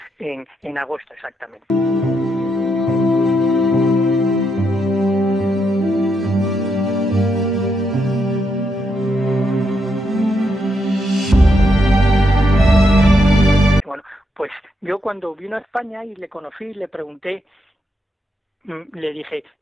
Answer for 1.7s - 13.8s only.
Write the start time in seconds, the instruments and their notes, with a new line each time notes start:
Already playing: cello section C3, ambient pad G3 C4 G4 C5, french horn section E4
2.02 cello section C3, french horn section E4
2.87 cello section C3
3.72 cello section C3
4.56 cello section G2, ambient pad G3 A#3 G4 D5, french horn section G3
5.41 cello section G2
5.82 french horn section E4
6.25 cello section G2, french horn section D4
7.10 cello section G2, french horn section A#3
7.94 cello section C3, ambient pad G3 C4 G4 E5, french horn section G3, reverse cymbal
8.79 cello section C3
10.05 cello section A3
10.48 cello section G3
11.32 double bass section G1, sub bass G1, cello section G2, ambient pad G3 A#3 G4 D5, viola section A#3 D4, violin section G4 G5, taiko, impact
12.59 violin section E5 E6, taiko
13.01 violin section D5 D6, taiko